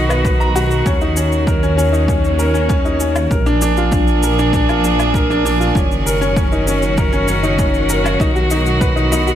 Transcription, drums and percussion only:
0.10 low woodblock medium
0.10 shaker soft
0.25 kick loud
0.25 shaker soft
0.41 shaker soft
0.56 shaker medium
0.71 shaker soft
0.86 kick loud
0.86 shaker soft
1.01 shaker soft
1.17 shaker medium
1.32 shaker soft
1.47 kick loud
1.47 shaker soft
1.63 shaker soft
1.79 shaker medium
1.94 shaker soft
2.08 kick loud
2.08 shaker soft
2.24 shaker soft
2.39 shaker medium
2.55 shaker soft
2.70 kick loud
2.70 shaker soft
2.85 shaker soft
3.00 shaker medium
3.16 low woodblock medium
3.16 shaker soft
3.31 kick loud
3.31 shaker soft
3.46 shaker soft
3.62 shaker medium
3.77 shaker soft
3.92 kick loud
3.92 shaker soft
4.07 shaker soft
4.23 shaker medium
4.39 shaker soft
4.53 kick loud
4.53 shaker soft
4.69 low woodblock medium
4.69 shaker soft
4.84 shaker medium
5.00 low woodblock medium
5.00 shaker soft
5.14 kick loud
5.14 shaker soft
5.31 shaker soft
5.46 shaker medium
5.61 shaker soft
5.75 kick loud
5.75 shaker soft
5.92 shaker soft
6.07 shaker medium
6.22 shaker soft
6.36 kick loud
6.36 shaker soft
6.52 shaker soft
6.67 shaker medium
6.82 shaker soft
6.98 kick loud
6.98 shaker soft
7.13 shaker soft
7.28 shaker medium
7.44 shaker soft
7.59 kick loud
7.59 shaker soft
7.74 shaker soft
7.89 shaker medium
8.06 low woodblock medium
8.06 shaker soft
8.20 kick loud
8.20 shaker soft
8.36 shaker soft
8.51 shaker medium
8.66 shaker soft
8.81 kick loud
8.81 shaker soft
8.97 shaker soft
9.12 shaker medium
9.27 shaker soft

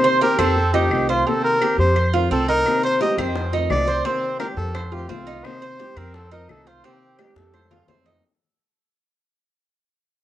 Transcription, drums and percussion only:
0.39 claves medium
0.91 claves medium
1.61 claves medium
1.96 claves medium
2.66 high bongo medium
2.66 claves medium
3.01 high bongo medium
3.18 high bongo soft
3.18 claves medium
3.35 high bongo medium
3.53 high bongo soft
3.70 high bongo soft
3.70 low bongo medium
3.70 claves medium
3.88 high bongo soft
4.05 high bongo medium
4.40 high bongo medium
4.40 claves medium
4.58 high bongo soft
4.75 high bongo medium
4.75 claves medium
4.93 high bongo soft
5.10 high bongo soft
5.10 low bongo medium
5.28 high bongo soft
5.44 high bongo medium
5.44 claves medium
5.80 high bongo medium
5.96 high bongo soft
5.96 claves medium
6.14 high bongo medium
6.32 high bongo soft
6.49 high bongo soft
6.49 low bongo medium
6.49 claves medium
6.67 high bongo soft
6.84 high bongo medium
7.19 high bongo medium
7.19 claves medium
7.36 high bongo medium
7.54 high bongo medium
7.54 claves medium
7.71 low bongo loud
7.88 low bongo medium
8.06 low bongo medium

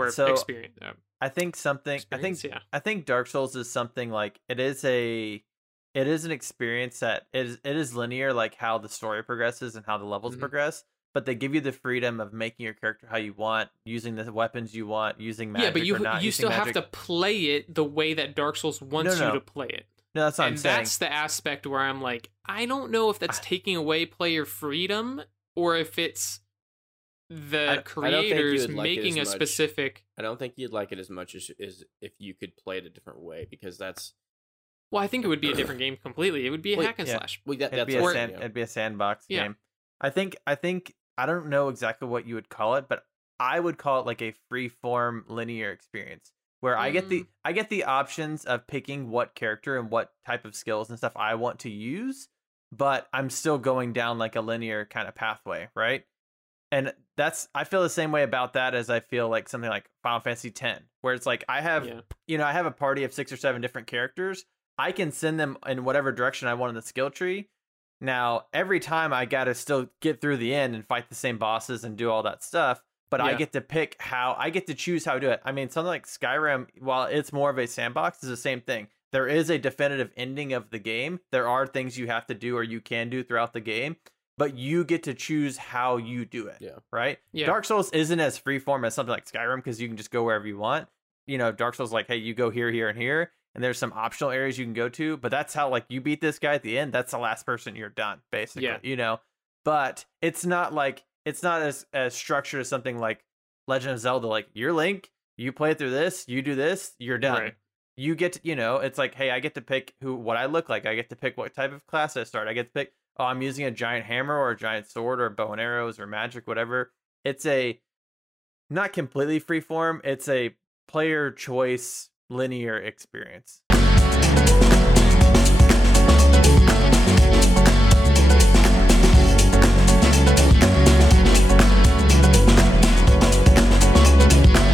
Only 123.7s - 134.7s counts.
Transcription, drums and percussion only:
123.73 snare loud
123.73 clap loud
123.73 closed hi-hat medium
123.73 shaker soft
123.97 kick medium
123.97 closed hi-hat medium
123.97 open hi-hat medium
123.97 shaker medium
124.12 shaker soft
124.22 closed hi-hat loud
124.22 shaker soft
124.36 shaker soft
124.47 closed hi-hat medium
124.47 open hi-hat medium
124.47 shaker medium
124.61 snare medium
124.61 shaker soft
124.72 snare loud
124.72 clap loud
124.72 closed hi-hat medium
124.72 shaker soft
124.97 snare loud
124.97 closed hi-hat medium
124.97 open hi-hat medium
124.97 shaker medium
125.10 shaker soft
125.21 kick medium
125.21 closed hi-hat medium
125.21 shaker soft
125.35 snare loud
125.35 closed hi-hat medium
125.46 open hi-hat medium
125.46 shaker medium
125.60 kick medium
125.60 closed hi-hat medium
125.60 shaker soft
125.70 snare loud
125.70 clap loud
125.70 closed hi-hat medium
125.70 shaker soft
125.84 snare soft
125.95 closed hi-hat medium
125.95 open hi-hat medium
125.95 shaker medium
126.08 snare soft
126.08 shaker soft
126.19 closed hi-hat medium
126.19 shaker soft
126.33 shaker soft
126.44 closed hi-hat medium
126.44 open hi-hat medium
126.44 shaker medium
126.57 kick loud
126.57 shaker soft
126.68 snare loud
126.68 clap loud
126.68 closed hi-hat medium
126.68 shaker soft
126.93 snare loud
126.93 closed hi-hat medium
126.93 open hi-hat medium
126.93 shaker medium
127.07 snare soft
127.07 shaker soft
127.17 kick loud
127.17 closed hi-hat loud
127.17 shaker soft
127.32 snare soft
127.42 closed hi-hat medium
127.42 open hi-hat medium
127.42 shaker medium
127.56 shaker soft
127.66 snare loud
127.66 clap loud
127.66 closed hi-hat medium
127.66 shaker soft
127.91 kick loud
127.91 closed hi-hat medium
127.91 open hi-hat medium
127.91 shaker medium
128.05 shaker soft
128.16 closed hi-hat loud
128.16 shaker soft
128.30 shaker soft
128.40 closed hi-hat medium
128.40 open hi-hat medium
128.40 shaker medium
128.54 snare medium
128.54 shaker soft
128.65 snare loud
128.65 clap loud
128.65 closed hi-hat medium
128.65 shaker soft
128.90 snare loud
128.90 closed hi-hat medium
128.90 open hi-hat medium
128.90 shaker medium
129.03 snare loud
129.03 closed hi-hat medium
129.03 shaker soft
129.13 kick loud
129.13 open hi-hat medium
129.13 shaker soft
129.28 closed hi-hat soft
129.38 closed hi-hat medium
129.38 open hi-hat medium
129.38 shaker medium
129.53 shaker soft
129.63 snare loud
129.63 clap loud
129.63 closed hi-hat medium
129.63 shaker soft
129.77 snare soft
129.88 closed hi-hat medium
129.88 open hi-hat medium
129.88 shaker medium
130.02 snare soft
130.02 shaker soft
130.13 closed hi-hat medium
130.13 shaker soft
130.27 shaker soft
130.37 closed hi-hat medium
130.37 open hi-hat medium
130.37 shaker medium
130.51 kick loud
130.51 shaker soft
130.62 snare loud
130.62 clap loud
130.62 closed hi-hat medium
130.62 shaker soft
130.86 snare loud
130.86 closed hi-hat medium
130.86 open hi-hat medium
130.86 shaker medium
130.99 snare soft
130.99 shaker soft
131.11 kick loud
131.11 closed hi-hat medium
131.11 shaker soft
131.25 snare soft
131.35 closed hi-hat medium
131.35 open hi-hat medium
131.35 shaker medium
131.49 shaker soft
131.60 snare loud
131.60 clap loud
131.60 closed hi-hat medium
131.60 shaker soft
131.85 kick loud
131.85 closed hi-hat medium
131.85 open hi-hat medium
131.85 shaker medium
131.99 shaker soft
132.09 closed hi-hat medium
132.09 shaker soft
132.23 shaker soft
132.34 closed hi-hat medium
132.34 open hi-hat medium
132.34 shaker medium
132.48 snare medium
132.48 shaker soft
132.58 snare loud
132.58 clap loud
132.58 closed hi-hat medium
132.58 shaker soft
132.83 snare loud
132.83 closed hi-hat medium
132.83 open hi-hat medium
132.83 shaker medium
132.97 shaker soft
133.07 kick loud
133.07 closed hi-hat medium
133.07 shaker soft
133.21 snare medium
133.21 closed hi-hat medium
133.32 open hi-hat medium
133.32 shaker medium
133.46 kick medium
133.46 closed hi-hat medium
133.46 shaker soft
133.57 snare loud
133.57 clap loud
133.57 closed hi-hat loud
133.57 shaker soft
133.70 snare soft
133.81 closed hi-hat medium
133.81 open hi-hat medium
133.81 shaker medium
133.95 snare soft
133.95 shaker soft
134.05 closed hi-hat loud
134.05 shaker soft
134.20 shaker soft
134.30 closed hi-hat medium
134.30 open hi-hat medium
134.30 shaker medium
134.44 kick loud
134.44 shaker soft
134.55 snare medium
134.55 clap loud
134.55 closed hi-hat medium
134.55 shaker soft

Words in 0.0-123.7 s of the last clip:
or So experience. Uh, I think something. I think yeah. I think Dark Souls is something like it is a it is an experience that is it is linear like how the story progresses and how the levels Mhm. progress, but they give you the freedom of making your character how you want, using the weapons you want, using magic yeah, but you or not you still magic. have to play it the way that Dark Souls wants no. you to play it. No, that's what and I'm saying. that's the aspect where I'm like, I don't know if that's taking away player freedom or if it's the I- I don't think you creators would like making a much. specific. I don't think you'd like it as much as, as if you could play it a different way because that's Well, I think it would be a different game completely. It would be a Wait, hack and yeah. slash. well, that, It'd be a sand, it'd be a sandbox Yeah. game. I think I think I don't know exactly what you would call it, but I would call it like a free form linear experience where I get the Mm. I get the options of picking what character and what type of skills and stuff I want to use, but I'm still going down like a linear kind of pathway, right? And that's I feel the same way about that as I feel like something like Final Fantasy X, where it's like I have Yeah. you know, I have a party of six or seven different characters. I can send them in whatever direction I want in the skill tree. Now, every time I got to still get through the end and fight the same bosses and do all that stuff, but I get to pick how I get to choose how to do it. I mean, something like Skyrim, while it's more of a sandbox, is the same thing. There is a definitive ending of the game. There are things you have to do or you can do throughout the game, but you get to choose how you do it. Yeah. Right? Yeah. Dark Souls isn't as freeform as something like Skyrim because you can just go wherever you want. You know, Dark Souls like, hey, you go here, here, and here, and there's some optional areas you can go to. But that's how like you beat this guy at the end. That's the last person you're done, basically. Yeah. You know, but it's not like it's not as as structured as something like Legend of Zelda. Like you're Link, you play through this, you do this, you're done. Right. You get to, you know, it's like, hey, I get to pick who what I look like. I get to pick what type of class I start. I get to pick. Oh, I'm using a giant hammer or a giant sword or bow and arrows or magic, whatever. It's a not completely free form. It's a player choice linear experience.